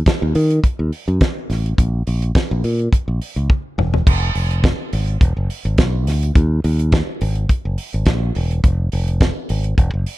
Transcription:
0.06 kick, snare, closed hi-hat
0.22 fingered electric bass D#2
0.35 fingered electric bass D#3, open hi-hat
0.50 closed hi-hat
0.64 kick, closed hi-hat
0.79 fingered electric bass D#2
0.93 open hi-hat
1.08 fingered electric bass F#2, closed hi-hat
1.21 kick, snare, closed hi-hat
1.50 fingered electric bass A1, snare, open hi-hat
1.66 closed hi-hat
1.78 fingered electric bass A#1, kick, closed hi-hat
2.07 fingered electric bass A#1, open hi-hat
2.22 closed hi-hat
2.35 kick, snare, closed hi-hat
2.51 fingered electric bass A#1
2.64 fingered electric bass A#2, open hi-hat
2.79 closed hi-hat
2.93 kick, closed hi-hat
3.08 fingered electric bass A#1
3.22 open hi-hat
3.36 fingered electric bass C#2, closed hi-hat
3.50 kick, high tom
3.78 fingered electric bass E1, mid tom
3.94 floor tom
4.07 fingered electric bass F1, kick, crash
4.35 fingered electric bass F1, open hi-hat
4.51 closed hi-hat
4.64 kick, snare, closed hi-hat
4.93 fingered electric bass G#1, open hi-hat
5.07 closed hi-hat
5.21 fingered electric bass E1, kick, closed hi-hat
5.37 fingered electric bass F#1
5.50 open hi-hat
5.65 fingered electric bass G#1, closed hi-hat
5.78 fingered electric bass B1, kick, snare, closed hi-hat
6.07 fingered electric bass D2, snare, open hi-hat
6.23 closed hi-hat
6.35 fingered electric bass D#2, kick, closed hi-hat
6.64 fingered electric bass D#2, open hi-hat
6.79 closed hi-hat
6.92 kick, snare, closed hi-hat
7.21 fingered electric bass G#1, open hi-hat
7.35 closed hi-hat
7.49 kick, closed hi-hat
7.65 fingered electric bass F#1
7.78 open hi-hat
7.93 fingered electric bass G#1, closed hi-hat
8.06 fingered electric bass A#1, kick, snare, closed hi-hat
8.35 fingered electric bass E1, open hi-hat
8.51 closed hi-hat
8.64 fingered electric bass F1, kick, closed hi-hat
8.92 fingered electric bass F1, open hi-hat
9.08 closed hi-hat
9.21 kick, snare, closed hi-hat
9.49 fingered electric bass G#1, open hi-hat
9.64 closed hi-hat
9.78 fingered electric bass E1, kick, closed hi-hat
9.94 fingered electric bass F#1
10.06 open hi-hat

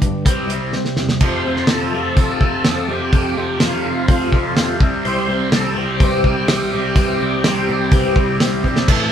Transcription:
0.02 tine electric piano G2, overdriven electric guitar G2 D3, steel-string acoustic guitar G4 B4, kick, closed hi-hat
0.06 steel-string acoustic guitar D4
0.25 tine electric piano C2, overdriven electric guitar C3 G3 C4, steel-string acoustic guitar C3 E3 G3 C4, kick, closed hi-hat
0.29 steel-string acoustic guitar E4 C5
0.48 tine electric piano C2, overdriven electric guitar C3 G3 C4, steel-string acoustic guitar E4 C5, closed hi-hat
0.53 steel-string acoustic guitar G3 C4
0.71 tine electric piano C3, overdriven electric guitar C3 G3, steel-string acoustic guitar G3 C4 E4, snare
0.76 steel-string acoustic guitar C5
0.85 snare
0.96 tine electric piano E2, overdriven electric guitar C3 G3, steel-string acoustic guitar C4 E4 C5, snare
1.01 steel-string acoustic guitar G3
1.09 snare
1.20 tine electric piano F2, overdriven electric guitar F2 C3 F3, steel-string acoustic guitar F3 A3 C4 F4 A4, kick, crash
1.26 tonewheel organ C5
1.45 tine electric piano F2, overdriven electric guitar F2 C3 F3, steel-string acoustic guitar A4
1.49 steel-string acoustic guitar C4 F4
1.56 snare
1.67 tine electric piano F2, overdriven electric guitar F2 C3 F3, steel-string acoustic guitar A3, snare, open hi-hat
1.72 steel-string acoustic guitar C4 F4 A4, tonewheel organ A4
1.93 tine electric piano F2, overdriven electric guitar F2 C3 F3, steel-string acoustic guitar C4 F4 A4
2.16 tine electric piano F2, overdriven electric guitar F2 C3 F3, steel-string acoustic guitar F3 C4, tonewheel organ A4, kick, open hi-hat
2.20 steel-string acoustic guitar A3 F4 A4
2.41 tine electric piano F2, overdriven electric guitar F2 C3 F3, steel-string acoustic guitar A4, kick
2.45 steel-string acoustic guitar C4 F4
2.64 tine electric piano F2, overdriven electric guitar F2 C3, steel-string acoustic guitar A3 C4 F4, snare, open hi-hat
2.68 overdriven electric guitar F3, steel-string acoustic guitar A4
2.88 tine electric piano F2, overdriven electric guitar F2 C3 F3, steel-string acoustic guitar C4 F4 A4, tonewheel organ G4
3.12 tine electric piano F2, overdriven electric guitar F2 C3 F3, steel-string acoustic guitar F3 A3 C4 F4 A4, kick, open hi-hat
3.36 tine electric piano F2, overdriven electric guitar F2 C3 F3, steel-string acoustic guitar C4 F4 A4
3.60 tine electric piano F2, overdriven electric guitar F2 C3 F3, steel-string acoustic guitar A3 C4 F4 A4, tonewheel organ F4, snare, open hi-hat
3.83 overdriven electric guitar F2 C3 F3, tine electric piano F2, steel-string acoustic guitar C4 F4 A4
4.08 overdriven electric guitar F2 C3 F3, tine electric piano F2, steel-string acoustic guitar F3 A3 C4 F4, tonewheel organ F4, kick, open hi-hat
4.12 steel-string acoustic guitar A4
4.32 tine electric piano F2, overdriven electric guitar F2 C3 F3, steel-string acoustic guitar F4 A4, kick
4.36 steel-string acoustic guitar C4
4.56 tine electric piano F2, overdriven electric guitar F2 C3 F3, steel-string acoustic guitar A3, snare, open hi-hat
4.61 steel-string acoustic guitar C4 F4 A4
4.80 tine electric piano C2, overdriven electric guitar C3 G3 C4, steel-string acoustic guitar C4 E4 C5, kick
4.85 steel-string acoustic guitar G3
5.04 tine electric piano C2, overdriven electric guitar C3 G3 C4, steel-string acoustic guitar C3 E3 G3 C4 E4, tonewheel organ C5, open hi-hat
5.09 steel-string acoustic guitar C5
5.28 tine electric piano C2, overdriven electric guitar C3 G3 C4, steel-string acoustic guitar C4 E4 C5
5.32 steel-string acoustic guitar G3
5.52 tine electric piano C2, overdriven electric guitar C3 G3 C4, steel-string acoustic guitar G3 C4 E4 C5, tonewheel organ A4, snare, open hi-hat
5.74 tine electric piano C2, overdriven electric guitar C3 G3 C4, steel-string acoustic guitar C4 E4 C5, tonewheel organ G4
5.80 steel-string acoustic guitar G3
6.00 tine electric piano C2, overdriven electric guitar C3 G3 C4, steel-string acoustic guitar C3 E3 G3 C4 E4 C5, kick, open hi-hat
6.23 tine electric piano C2, overdriven electric guitar C3 G3 C4, steel-string acoustic guitar E4 C5, kick
6.28 steel-string acoustic guitar G3 C4
6.48 tine electric piano C2, overdriven electric guitar C3 G3 C4, steel-string acoustic guitar G3 C4 E4 C5, snare, open hi-hat
6.72 tine electric piano C2, overdriven electric guitar C3 G3 C4, steel-string acoustic guitar G3 C4 E4 C5
6.96 tine electric piano C2, steel-string acoustic guitar C3 E3 G3 C4 E4 C5, overdriven electric guitar C3 G3 C4, kick, open hi-hat
7.19 tine electric piano C2, overdriven electric guitar C3 G3 C4, steel-string acoustic guitar G3 C4 E4 C5
7.44 tine electric piano C2, overdriven electric guitar C3 G3 C4, steel-string acoustic guitar G3 C4 E4 C5, snare, open hi-hat
7.68 tine electric piano C2, overdriven electric guitar C3 G3 C4, steel-string acoustic guitar G3 C4 E4 C5
7.91 tine electric piano C2, steel-string acoustic guitar C3 E3 G3 C4 E4 C5, overdriven electric guitar C3 G3 C4, kick, open hi-hat
8.15 tine electric piano C2, overdriven electric guitar C3 G3 C4, steel-string acoustic guitar G3 C4 E4 C5, kick
8.40 tine electric piano C2, overdriven electric guitar C3 G3 C4, steel-string acoustic guitar G3 C4 E4 C5, snare, open hi-hat
8.63 tine electric piano B1, overdriven electric guitar C3 G3 C4, steel-string acoustic guitar E4 C5, kick
8.67 steel-string acoustic guitar G3 C4
8.76 snare
8.87 tine electric piano A1, overdriven electric guitar A2 E3 A3 C4 E4, steel-string acoustic guitar A2 E3 A3 C4 E4 A4, tonewheel organ A4, kick, crash

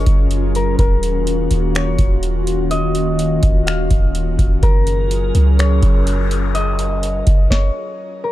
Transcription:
Already playing: ambient pad F#3 C#4 F4 G#4 A#4, harp C#5 D#5
0.07 808-style bass F#1, kick, closed hi-hat
0.31 closed hi-hat
0.55 harp A#4, closed hi-hat
0.79 808-style bass D#1, ambient pad D#3 A#3 F#4, harp A#4, kick, closed hi-hat
1.03 closed hi-hat
1.27 closed hi-hat
1.51 808-style bass D#1, closed hi-hat
1.75 harp C#5, finger snap, closed hi-hat
1.99 808-style bass D#1, kick, closed hi-hat
2.23 closed hi-hat
2.47 closed hi-hat
2.71 harp D#5, closed hi-hat
2.95 closed hi-hat
3.19 closed hi-hat
3.43 808-style bass D#1, kick, closed hi-hat
3.67 harp F5, finger snap, closed hi-hat
3.91 808-style bass D#1, kick, closed hi-hat
4.15 closed hi-hat
4.39 808-style bass D#1, kick, closed hi-hat
4.63 808-style bass F#1, ambient pad F#3 C#4 G#4 A#4, harp A#4, kick, closed hi-hat, noise sweep
4.87 closed hi-hat
5.11 closed hi-hat
5.35 808-style bass C#2, closed hi-hat
5.59 harp C#5, finger snap, closed hi-hat
5.83 808-style bass F#1, kick, closed hi-hat
6.07 closed hi-hat
6.31 closed hi-hat
6.55 harp D#5, closed hi-hat
6.79 closed hi-hat
7.03 closed hi-hat
7.27 808-style bass F#1, kick, closed hi-hat
7.50 harp C#5, kick, snare
8.24 harp A#4

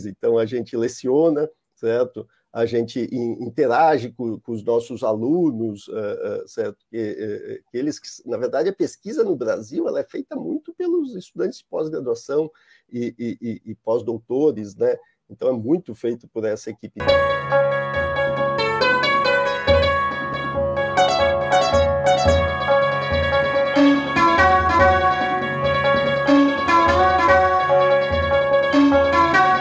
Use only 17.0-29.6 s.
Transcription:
Already playing: tanpura C#2 F#2 C#3
17.07 sitar C#5, tabla tin, tabla ge
17.29 sitar C#5
17.42 tanpura C#3
17.50 sitar C#5, tabla na
17.71 sitar C#5
17.93 sitar C#5, tabla tin, tabla ge
17.99 tanpura C#2
18.16 sitar C#5, tabla na
18.27 tabla ke
18.36 sitar C#5, tabla tin
18.55 tanpura F#2, sitar A4
18.81 sitar B4, tabla te
18.93 tabla te
19.03 sitar C#5, tabla ke
19.10 tanpura C#3
19.14 tabla te
19.24 sitar B4, tabla na
19.45 sitar C#5
19.65 tanpura C#3, sitar C#5, tabla tin, tabla ge
19.73 sitar B4
19.82 sitar C#5
20.11 sitar C#5, tabla te
20.21 tanpura C#2, tabla te
20.33 sitar C#5, tabla ke
20.44 tabla te
20.55 tabla tin, tabla ge
20.76 tanpura F#2, sitar C#5, tabla na
20.97 sitar F#5, tabla na
21.08 sitar E5, tabla te
21.19 sitar C#5, tabla na, tabla ge
21.32 tanpura C#3
21.41 sitar C#5
21.51 sitar F#5, tabla na
21.61 sitar E5, tabla te
21.72 sitar C#5, tabla na, tabla ge
21.85 tanpura C#3
22.04 sitar F#5, tabla na
22.15 sitar E5, tabla te
22.25 tanpura F#2, sitar C#5, tabla tin, tabla ge
22.39 sitar C#5
22.48 sitar C#5
22.60 sitar C#5
22.68 sitar C#5, tabla na
22.79 tanpura C#3, sitar C#5
22.92 sitar C#5
23.01 sitar C#5
23.10 sitar C#5, tabla tin, tabla ge
23.22 sitar C#5
23.32 tanpura C#3, sitar C#5, tabla na
23.42 sitar C#5, tabla ke
23.53 sitar C#5, tabla tin
23.65 sitar C#5
23.74 sitar C#4, tabla na
23.85 tanpura C#2, sitar C#5
23.95 sitar C#5, tabla te
24.06 sitar C#5, tabla te
24.16 sitar E4, tabla ke
24.27 sitar C#5, tabla te
24.38 sitar F#4, tabla na, tabla ge
24.43 tanpura F#2
24.49 sitar C#5
24.59 tabla ge
24.69 sitar E4
24.79 sitar F#4, tabla tin, tabla ge
24.90 sitar C#5
24.95 tanpura C#3
25.00 sitar C#5
25.10 sitar C#5
25.21 sitar C#5, tabla te
25.31 tabla te
25.41 sitar C#5, tabla ke
25.48 tanpura C#3, tabla te
25.63 sitar C#5, tabla tin, tabla ge
25.74 sitar C#5
25.84 sitar C#5, tabla na
25.94 sitar C#5, tabla ke
26.02 tanpura C#2, sitar C#5, tabla tin
26.16 sitar C#5
26.26 sitar C#4, tabla na
26.37 sitar C#5
26.46 sitar C#5, tabla te
26.55 tanpura F#2, sitar C#5, tabla te
26.66 sitar E4, tabla ke
26.76 sitar C#5, tabla te
26.86 sitar F#4, tabla na, tabla ge
26.98 sitar C#5
27.08 tanpura C#3, sitar C#5, tabla ge
27.18 sitar E4
27.28 sitar F#4, tabla tin, tabla ge
27.40 sitar C#5
27.59 tanpura C#3, sitar C#5
27.69 tabla na
27.80 sitar C#5
27.90 sitar C#5, tabla na
28.01 sitar C#5
28.10 sitar C#5, tabla tin, tabla ge
28.16 tanpura C#2
28.22 sitar C#5
28.31 sitar C#5, tabla na
28.41 sitar C#5
28.51 sitar C#5, tabla tin
28.63 sitar C#5
28.68 tanpura F#2
28.73 sitar C#4
28.92 sitar C#5, tabla na, tabla ge
29.04 sitar C#5
29.12 sitar E4, tabla ge
29.19 tanpura C#3
29.23 sitar C#5
29.33 sitar F#4, tabla te
29.43 sitar C#5, tabla te
29.53 sitar C#5, tabla ke

